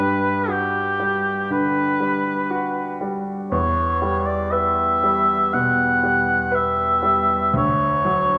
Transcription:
Already playing: grand piano G2 G3, oboe B4
0.48 grand piano F#4, oboe G4
1.00 grand piano G3
1.50 grand piano D3, oboe B4
2.00 grand piano G3
2.51 grand piano F#4
3.01 grand piano G3
3.51 grand piano E2, oboe C#5
4.02 grand piano G3
4.26 oboe D5
4.51 grand piano B4, oboe E5
5.03 grand piano G3
5.53 grand piano B2, oboe F#5
6.03 grand piano G3
6.52 grand piano B4, oboe E5
7.03 grand piano G3
7.54 grand piano D2, oboe C#5
8.05 grand piano F#3

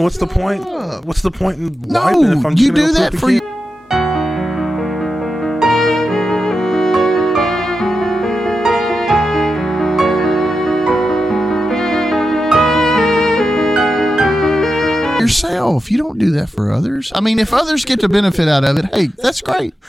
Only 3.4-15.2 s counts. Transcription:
Already playing: grand piano G#1 G#3 B3 D#4 G#4 G#5
3.91 grand piano D#2 F#4 F#5
4.15 grand piano D#4
4.36 grand piano F#3
4.57 grand piano D#4
4.78 grand piano A#3
5.01 grand piano D#4
5.21 grand piano A#3
5.42 grand piano D#4
5.62 grand piano A#2 A#4 A#5, viola A#4
5.86 grand piano D#4
6.09 grand piano F#3, viola G#4
6.29 grand piano D#4
6.51 grand piano A#3, viola F#4
6.73 grand piano D#4
6.94 grand piano A#3 C#5 C#6
7.17 grand piano D#4
7.35 grand piano A#1 D5 D6, viola F4
7.58 grand piano F4
7.80 grand piano G#3, viola F#4
8.01 grand piano F4
8.23 grand piano A#3, viola G#4
8.46 grand piano F4
8.65 viola F4, grand piano G#4 A#4 A#5
8.90 grand piano F4
9.08 grand piano D#2 G#4 G#5, viola G#4
9.34 grand piano D#4
9.56 grand piano F#3, viola F#4
9.79 grand piano D#4
9.99 grand piano A#3 C#5 C#6
10.24 grand piano D#4
10.46 grand piano F#4
10.66 grand piano D#4
10.86 grand piano G#1 B4 B5
11.09 grand piano D#4
11.30 grand piano G#3
11.50 grand piano D#4
11.70 grand piano B3, viola F4
11.91 grand piano D#4
12.11 viola D#4, grand piano G#4
12.32 grand piano D#4
12.52 grand piano D#2 D#5 D#6, viola B4
12.75 grand piano D#4
12.95 grand piano G#3, viola A#4
13.16 grand piano D#4
13.37 grand piano B3, viola G#4
13.57 grand piano D#4
13.76 grand piano G#4 F#5 F#6
13.98 grand piano D#4
14.18 grand piano D#2 G5 G6
14.23 viola G4
14.42 grand piano D#4
14.62 grand piano A#3, viola A#4
14.82 grand piano D#4
15.02 grand piano C#4, viola B4

